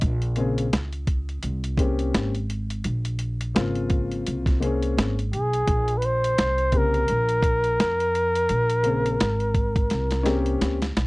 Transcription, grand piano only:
0.36 C#3 A#3 C4 G#4
1.77 A#3 C4 C#4 G4
3.55 C#3 A#3 C4 F4
4.60 C3 A#3 C4 G#4
4.66 C#4
6.72 C#3 A#3 C4 G4
8.83 C#3 A#3 C4 G#4
10.23 A#3 C4 C#4 G4

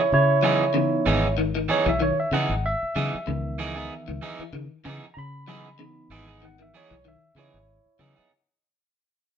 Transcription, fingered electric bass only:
0.12 C#3
1.06 G#1
1.86 B1
2.31 C#3
2.49 G#1
2.83 muted fingered electric bass stroke
2.96 C#3
3.14 muted fingered electric bass stroke
3.28 C#2
4.08 C#2
4.39 muted fingered electric bass stroke
4.53 C#3
4.85 C#3
5.17 C#3
6.10 G#1
6.91 B1
7.35 C#3
7.54 G#1
7.86 muted fingered electric bass stroke
7.99 C#3
8.18 muted fingered electric bass stroke

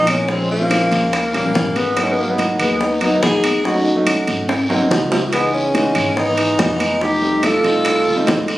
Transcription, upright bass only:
Already playing: A#1
0.92 D#2
1.34 A#1
1.55 G#1
2.59 D#2
3.23 D#2
4.28 G#1
4.70 C2
4.91 C#2
5.96 G#1
6.59 F1
7.64 C2
8.06 D2
8.27 E2

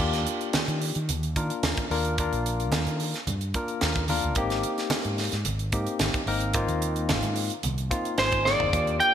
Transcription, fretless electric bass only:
0.00 D#2
0.68 D#3
0.96 D#3
1.09 D#2
1.36 D#3
1.63 D#2
1.90 D#2
2.32 A#1
2.72 D#2
2.87 D#3
3.27 G2
3.82 D#2
4.24 D2
4.36 G#1
5.05 G#2
5.33 G#2
5.45 G#1
5.73 G#2
5.99 G#1
6.14 muted fretless electric bass stroke
6.26 G#1
6.68 D#2
7.09 G#1
7.23 G#2
7.64 C2
8.18 G#1
8.60 G1
8.73 D#2

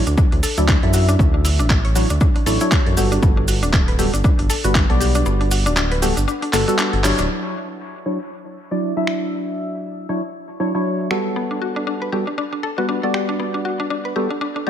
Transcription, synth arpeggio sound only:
0.07 D4
0.18 D4
0.32 D4
0.43 A4
0.58 E4
0.68 D4
0.83 A4
0.94 F#4
1.09 D4
1.19 C#4
1.34 D4
1.45 E4
1.59 D4
1.70 D4
1.85 C#5
1.96 F#4
2.10 D4
2.21 D4
2.36 D4
2.46 A4
2.61 E4
2.72 D4
2.86 A4
2.97 G4
3.12 D4
3.23 B3
3.37 D4
3.48 F#4
3.63 D4
3.73 D4
3.88 B4
3.99 G4
4.14 D4
4.24 D4
4.39 D4
4.50 A4
4.64 F#4
4.75 D4
4.90 A4
5.00 G4
5.15 D4
5.26 B3
5.41 D4
5.51 F#4
5.66 D4
5.77 D4
5.92 B4
6.02 G4
6.17 D4
6.28 D4
6.42 D4
6.53 A4
6.68 F#4
6.79 D4
6.93 A4
7.04 G4
7.19 D4
11.36 B3
11.51 D4
11.62 F#4
11.76 D4
11.87 D4
12.02 B4
12.12 G4
12.27 D4
12.38 D4
12.53 D4
12.63 A4
12.78 F#4
12.89 D4
13.03 A4
13.14 G4
13.29 D4
13.40 B3
13.54 D4
13.65 F#4
13.80 D4
13.90 D4
14.05 B4
14.16 G4
14.30 D4
14.41 D4
14.56 D4

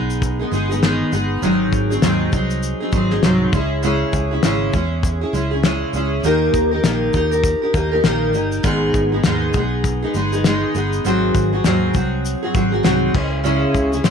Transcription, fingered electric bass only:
Already playing: B1
0.52 G1
1.12 G1
1.42 G#1
1.72 G#1
2.02 D#2
2.33 C2
2.92 G#1
3.23 C2
3.53 C#2
4.13 C#2
4.43 G#1
4.73 E2
5.33 C#2
5.93 C#2
6.23 D#2
6.54 D#2
6.83 A#1
7.14 D#2
7.74 D#2
8.03 A#1
8.34 G1
8.64 G#1
8.94 G#1
9.24 D#2
9.54 B1
10.14 G1
10.75 G1
11.05 G#1
11.35 G#1
11.64 D#2
11.95 C2
12.55 G#1
12.84 C2
13.15 C#2
13.74 C#2
14.04 G#1

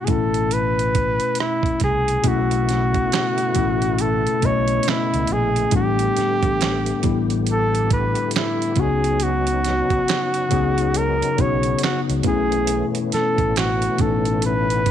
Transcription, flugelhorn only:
0.05 G#4
0.10 A4
0.53 B4
1.41 E4
1.84 G#4
2.28 F#4
4.02 A4
4.46 C#5
4.89 E4
5.33 G#4
5.76 G4
7.50 A4
7.93 B4
8.37 E4
8.80 G#4
9.23 F#4
10.97 A#4
11.41 C#5
11.84 F#4
12.28 G#4
13.14 A4
13.58 F#4
14.02 A4
14.46 B4

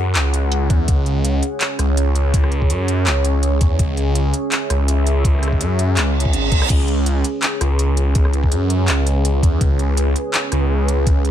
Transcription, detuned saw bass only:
Already playing: F#2
0.15 C#2
0.70 E2
0.88 C#2
1.79 C#2
2.70 F#2
3.06 C#2
3.61 E2
3.79 C#2
4.70 C#2
5.61 F#2
5.97 C#2
6.34 G#1
6.52 B1
6.70 C#2
7.61 C#2
8.52 F#2
8.89 C#2
9.43 E2
9.61 C#2
10.52 C#2

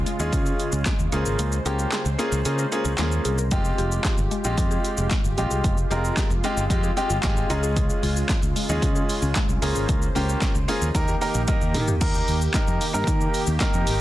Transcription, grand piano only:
0.20 G#3 C#4 F4 G#4
1.12 A#3 C#4 F4 G#4
1.65 A#3 C#4 F4 G4
2.19 A#3 C#4 F4 G#4
2.45 A#3 C#4 F4 G#4
2.72 A#3 C#4 F4 G#4
2.99 A#3 C#4 F4 G#4
3.52 G#3 C4 F4 G4
4.44 G#3 C4 F4 G4
5.38 G#3 C4 F4 G4
5.91 G#3 C4 F4 A#4
6.44 G#3 C4 F4 G4
6.70 G#3 C4 F4 G4
6.97 G#3 C4 F4 G4 F5
7.23 G#3 C4 F4 G4 G#5
7.50 G#3 C#4 F4 G#4 A#5
8.69 G#3 C#4 F4 G#4
9.62 A#3 C#4 F4 G#4
10.15 A#3 C#4 F4 G4
10.68 A#3 C#4 F4 G#4
10.95 A#3 D#4 G4 A#4
11.21 A#3 D#4 G4 A#4 A#5
11.47 A#3 D#4 G4 A#4 D#5
12.01 A#3 D#4 G4 A#4
12.54 A#3 D#4 G4 A#4
12.93 A#3 D#4 G4 A#4
13.60 A#3 D#4 G4 A#4

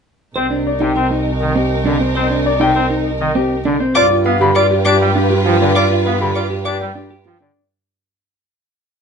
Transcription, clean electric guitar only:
0.36 C5
0.50 D4
0.80 D#4
0.96 A#4
1.11 D#4
1.56 C4
1.85 D4
2.00 C4
2.15 C5
2.30 D4
2.60 D#4
2.75 A#4
2.90 D#4
3.35 C4
3.65 D4
3.80 C4
3.95 F5
4.11 F4
4.25 B4
4.41 G4
4.56 D5
4.71 G4
4.86 D5
5.15 D4
5.30 G4
5.45 F4
5.60 D4
5.75 F5
5.91 F4
6.06 B4
6.21 G4
6.35 D5
6.50 G4
6.65 D5
6.95 D4
7.10 G4
7.26 F4
7.40 D4

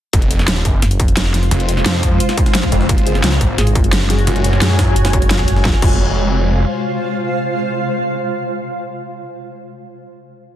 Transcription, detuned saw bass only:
0.13 F1
0.48 D#1
0.65 F#1
1.51 F1
1.86 F2
2.72 F1
2.89 F#1
3.24 C#2
3.41 G#1
4.27 F#1
4.62 F#2
5.65 F1
5.82 F1

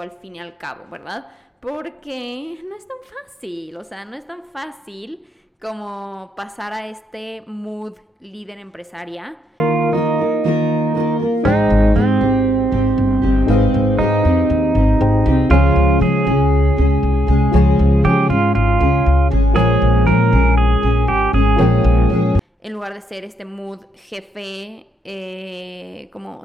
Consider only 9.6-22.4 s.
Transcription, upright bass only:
11.45 G#1
11.70 G#1
11.96 G#2
12.21 G#1
12.72 G#1
12.98 G1
13.23 G1
13.48 G#1
13.74 G#1
13.99 G#2
14.25 F2
14.50 D#2
14.75 G#1
15.01 G#1
15.26 C2
15.50 C#2
15.76 C#2
16.01 C#3
16.27 C#2
16.78 C#2
17.03 C2
17.28 C2
17.54 C#2
17.79 C#2
18.05 C#3
18.30 G#2
18.55 G#1
18.80 C#2
19.06 C#2
19.31 G#1
19.56 A#1
19.82 A#1
20.07 A#2
20.33 A#1
20.83 A#1
21.08 G#1
21.33 G#1
21.59 A#1
21.84 A#1
22.10 A#2
22.35 G2

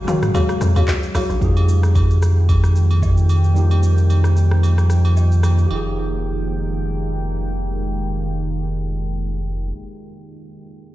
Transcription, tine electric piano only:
1.40 A#3 D#4 F4 G4
1.44 G#4
3.54 G3 A#3 D#4 F4
3.58 G4
5.66 A#3 G4
5.71 D#4 F4
5.75 G#4

